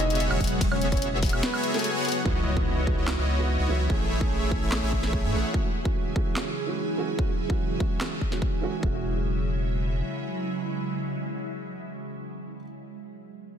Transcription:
Already playing: E1 C#3 F#3 G#3 B3 E4 F#4 G#4 C#5 E5
0.00 D#4 D#5
0.10 closed hi-hat
0.15 closed hi-hat
0.20 closed hi-hat
0.30 E1 B3 F#4 G#4 C#5 E5, high woodblock
0.40 E1 B3 F#4 G#4 C#5 F#5, kick, closed hi-hat
0.44 closed hi-hat
0.47 closed hi-hat
0.61 E1 B3 F#4 G#4 C#5 E5, kick, closed hi-hat, ride
0.72 C#4 C#5, high woodblock
0.81 closed hi-hat
0.92 C#4 C#5, kick, closed hi-hat
0.97 closed hi-hat
1.02 closed hi-hat
1.22 kick, closed hi-hat, open hi-hat
1.29 E1 B3 F#4 G#4 C#5 E5, closed hi-hat, high woodblock
1.43 B3 B4, snare, closed hi-hat
1.53 B3 F#4 G#4 C#5 E5, high woodblock
1.64 closed hi-hat
1.74 A3 B3 F#4 G#4 A4 C#5 G#5, snare, closed hi-hat
1.79 closed hi-hat
1.84 closed hi-hat
1.95 B3 F#4 G#4 C#5 F#5
2.05 B3 F#4 G#4 C#5 F#5, closed hi-hat
2.08 closed hi-hat
2.12 closed hi-hat
2.24 C#2 E3 B3 D#4 E4 F#4 C#5 D#5, kick, impact
2.56 E3 B3 D#4 F#4, kick
2.86 E3 B3 D#4 F#4, kick
2.98 C#2 B3 E4 F#4 C#5 D#5
3.07 E3 B3 D#4 F#4, snare, clap
3.18 C#2 B3 E4 F#4 C#5 D#5
3.38 E3 B3 D#4 F#4
3.59 C#2 B3 E4 F#4 C#5 D#5
3.68 C#2 E3 B3 D#4 E4 F#4 C#5 E5
3.89 A1 C#3 E3 A3 C#4 E4 G#4 C#5 E5, kick
4.20 E3 A3 C#4 G#4, kick
4.51 E3 A3 C#4 G#4, kick
4.62 A1 A3 E4 G#4 C#5 E5
4.71 E3 A3 C#4 G#4, snare, clap
4.83 A1 A3 E4 G#4 C#5 E5
4.93 kick
5.02 E3 A3 C#4 G#4, snare
5.13 kick
5.24 A2 A3 E4 G#4 C#5 E5
5.32 A1 E3 A3 C#4 E4 G#4 C#5 F#5
5.53 E3 F#3 G#3 C#4 F#4, kick
5.84 E3 G#3 C#4 F#4, kick
6.15 E3 G#3 C#4 F#4, kick
6.35 E3 G#3 C#4 F#4, snare, clap
6.66 E3 G#3 C#4 F#4
6.97 E3 G#3 C#4 F#4
7.17 E3 G#3 C#4 F#4, kick
7.48 E3 G#3 C#4 F#4, kick
7.79 E3 G#3 C#4 F#4, kick
8.00 E3 G#3 C#4 F#4, snare, clap
8.21 kick
8.31 E3 G#3 C#4 F#4, snare
8.42 kick
8.61 E3 G#3 C#4 F#4
8.80 E1 C#3 E3 F#3 G#3 C#4 E4, kick
8.86 F#4

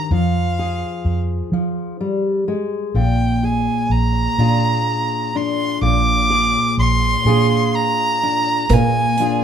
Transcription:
Already playing: G2 D#3 F3
0.11 F2 F3
0.15 F5
0.59 G#4
1.05 F2
1.52 F3
2.00 G3
2.48 G#3
2.94 A#1 A#2 G5
3.43 G#4 G#5
3.90 A#1 A#5
4.38 A#2 D4 F4 G#4
5.35 D4 C6
5.82 A#1 A#2 D6
6.30 G#4
6.78 A#1 C6
7.25 A#2 D4 F4 G#4
7.76 A#5
8.23 D4
8.69 A#2 A#4, kick, closed hi-hat
8.74 G#5
9.17 D4 F4 G#4, closed hi-hat

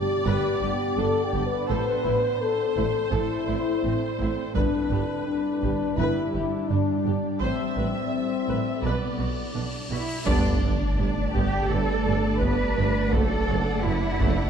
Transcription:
Already playing: B3 D4 G4 D5
0.26 G1 G2 G4 B4
0.62 G1 G2 G4
0.98 G1 G2 D4 A4
1.24 G4
1.34 G1 G2 G4
1.46 B4
1.69 A1 A2 C4 E4 A4 C5
2.05 A1 A2 E4
2.42 A4
2.77 A1 A2 E4
3.12 A1 A2 E4 A4
3.48 A1 A2 E4
3.84 A1 A2 C4
4.20 A1 A2 E4
4.55 G1 G2 G3 D4 G4 B4 D5, taiko
4.91 G1 G2 G4
5.27 D4
5.63 G1 G2 G4, taiko
5.97 G1 G2 E4 B4
6.35 G1 G2 G4
6.69 G1 G2 D4
7.05 G1 G2 G4
7.41 A1 A2 C4 C5 E5, cymbal swell
7.76 A1 A2 B4
8.48 A1 A2 B4
8.84 B1 B2 B3 B4 D5
9.19 B1 B2 F#4
9.55 B1 B2 D4
9.91 B1 B2 E4 F#4
10.25 G1 G2 G3 A3 B3 D4 G4 A4 B4 D5 A5, taiko, sub drop
10.62 G1 G2 A3
10.98 G1 G2 G3
11.34 G1 G2 B3 G4, taiko
11.68 G1 G2 G3 A3 B3 A4
12.06 G1 G2 G3
12.40 G1 G2 B3 B4, taiko
12.77 G1 G2 A3
13.11 F#1 F#2 F#3 A3 D4 F#4 A4 D5 F#5, taiko
13.48 F#1 F#2 F#3
13.84 F#1 F#2 D3 E4
14.20 F#1 F#2 A3, taiko

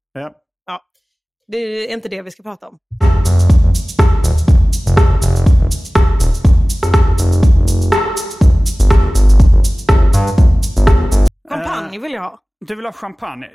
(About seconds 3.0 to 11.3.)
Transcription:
Already playing: F1
3.00 kick, cross-stick, cabasa
3.25 F1, cabasa
3.39 cabasa
3.50 kick, cabasa
3.63 F1
3.75 cabasa
3.89 cabasa
3.99 F1, kick, cross-stick, cabasa
4.23 D#1, cabasa
4.38 cabasa
4.48 F1, kick, cabasa
4.73 cabasa
4.86 F1, cabasa
4.97 kick, cross-stick, cabasa
5.22 F1, cabasa
5.36 cabasa
5.46 kick, cabasa
5.60 F1
5.71 cabasa
5.85 cabasa
5.95 F1, kick, cross-stick, cabasa
6.20 D#1, cabasa
6.34 cabasa
6.45 F1, kick, cabasa
6.70 cabasa
6.83 F1, cross-stick, cabasa
6.94 kick, cross-stick, cabasa
7.18 F1, cabasa
7.32 cabasa
7.43 kick, cabasa
7.56 F1
7.68 cabasa
7.82 cabasa
7.92 cross-stick, cabasa
8.17 cabasa
8.31 cabasa
8.41 G1, kick, cabasa
8.66 cabasa
8.79 G1, cabasa
8.90 kick, cross-stick, cabasa
9.15 G1, cabasa
9.29 cabasa
9.40 kick, cabasa
9.53 G1
9.64 cabasa
9.78 cabasa
9.89 G1, kick, cross-stick, cabasa
10.13 G2, cabasa
10.27 cabasa
10.38 G1, kick, cabasa
10.63 cabasa
10.76 G1, cabasa
10.87 kick, cross-stick, cabasa
11.12 G1, cabasa

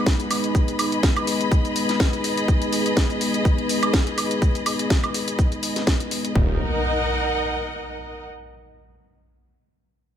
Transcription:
Already playing: G#3 B3 D#4 G#4 B4 D#5 F#5 B5
0.06 kick, snare, shaker
0.20 closed hi-hat, shaker
0.31 open hi-hat, high woodblock, shaker
0.44 closed hi-hat, shaker
0.55 kick, shaker
0.68 closed hi-hat, shaker
0.79 open hi-hat, high woodblock, shaker
0.92 closed hi-hat, shaker
1.03 kick, snare, shaker
1.16 closed hi-hat, high woodblock, shaker
1.27 open hi-hat, shaker
1.41 closed hi-hat, shaker
1.52 kick, shaker
1.65 closed hi-hat, shaker
1.76 open hi-hat, shaker
1.89 snare, closed hi-hat, shaker
2.00 kick, snare, shaker
2.13 closed hi-hat, shaker
2.24 open hi-hat, shaker
2.37 closed hi-hat, shaker
2.48 kick, shaker
2.62 closed hi-hat, shaker
2.73 open hi-hat, shaker
2.86 closed hi-hat, shaker
2.97 kick, snare, shaker
3.10 closed hi-hat, shaker
3.21 open hi-hat, shaker
3.34 closed hi-hat, shaker
3.45 kick, shaker
3.58 closed hi-hat
3.69 open hi-hat, shaker
3.83 closed hi-hat, high woodblock, shaker
3.94 kick, snare, shaker
4.07 closed hi-hat, shaker
4.18 open hi-hat, high woodblock, shaker
4.31 closed hi-hat, shaker
4.42 kick, shaker
4.55 closed hi-hat, shaker
4.66 open hi-hat, high woodblock, shaker
4.79 closed hi-hat, shaker
4.90 kick, snare, shaker
5.04 closed hi-hat, high woodblock, shaker
5.14 open hi-hat, shaker
5.28 closed hi-hat, shaker
5.39 kick, shaker
5.52 closed hi-hat, shaker
5.63 open hi-hat, shaker
5.76 snare, closed hi-hat, shaker
5.87 kick, snare, shaker
6.00 closed hi-hat, shaker
6.11 open hi-hat, shaker
6.25 closed hi-hat, shaker
6.35 D#1 D#4, kick, impact
6.43 A#4
6.51 D#5
6.57 F#5

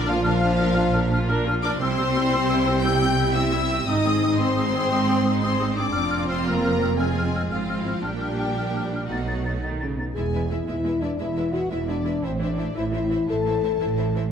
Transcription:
Already playing: A#1 A#2
0.06 F3 A#3 D4 F4 F5 F6
0.23 F3 D4 F4 A#4 F5 F6
0.41 A#3 D4 F4 F6
0.58 D4 A#4 F6
0.74 A#3 D4 F4 F6
0.94 D4 A#4 F6
1.11 A#3 D4 F4 F6
1.29 D4 A#4 F6
1.46 A#3 D4 F4 F6
1.62 D4 A#4 D5 D6 F6
1.79 C2 C3 G3 C4 E4 C5 C6 E6
1.98 C4 G4 E6
2.16 G3 C4 E4 E6
2.33 C4 G4 E6
2.50 G3 C4 E4 E6
2.67 C4 G4 E6
2.83 G3 C4 E4 G4 G5 E6 G6
3.01 C4 G4 E6
3.17 G3 C4 E4 E6
3.35 C4 E4 G4 E5 E6
3.52 G3 C4 E4 E6
3.70 C4 G4 E6
3.86 G#1 G#2 G#3 C4 D#4 D#5 D#6
4.05 C4 G#4 D#6
4.22 G#3 C4 D#4 D#6
4.39 C4 G#4 C5 C6 D#6
4.56 G#3 C4 D#4 D#6
4.73 C4 G#4 D#6
4.91 G#3 C4 D#4 D#6
5.08 C4 G#4 D#6
5.25 G#3 C4 D#4 D#6
5.41 C4 G#4 C5 C6 D#6
5.59 G#3 C4 D#4 D#6
5.76 C4 D4 G#4 D5 D6 D#6
5.92 F2 C4 F4 F6
5.96 F1 C4
6.11 C4 F6
6.28 C4 C5 C6 F6
6.45 A#3 C4 A#4 A#5 F6
6.65 C4 F6
6.82 C4 F6
6.99 G#3 C4 F4 G#4 G#5 F6
7.17 C4 F6
7.35 C4 F6
7.51 G#1 G#2 F3 C4 F4 F5 F6
7.68 C4 F6
7.78 E4
7.86 C4 F6
8.02 A#1 A#2 G3 A#3 D4 G4 G5 F6
8.21 D4 F6
8.38 D4 F6
8.56 D4 F6
8.74 D4 F6
8.92 D4 F6
9.07 B2 F#3 A3 D#4 F#4 F#5
9.11 B1 A6
9.26 D#4 A6
9.44 D#4 A6
9.62 D#3 D#4 A6
9.79 C#3 D#4 A6
9.98 B2 D#4 A6
10.14 E1 E2 G#3 E4 G#4 B4 E5 G#5
10.33 G#3 E4 B4 E5
10.50 G#3 E4 B4 E5
10.68 E1 E2 G#3 E4 B4 E5
10.84 G#3 E4 B4 E5
11.01 G#3 D4 E4 B4 D5 E5
11.19 E1 E2 G#3 E4 B4 E5
11.36 G#3 E4 B4 E5
11.53 G#3 E4 F#4 B4 E5 F#5
11.70 E1 E2 G#3 E4 B4 E5
11.87 G#3 D4 E4 B4 D5 E5
12.05 G#3 E4 B4 E5
12.22 A1 A2 E3 C4 E4 C5 E5
12.39 E3 D4 E4 C5 D5 E5
12.57 E3 E4 C5 E5
12.75 A1 A2 E3 E4 C5 E5
12.91 E3 E4 C5 E5
13.10 E3 E4 C5 E5
13.28 A1 A2 E3 E4 A4 C5 E5 A5
13.45 E3 E4 C5 E5
13.64 E3 E4 C5 E5
13.80 A1 A2 E3 E4 C5 E5
13.97 E3 E4 C5 E5
14.16 E3 E4 C5 E5

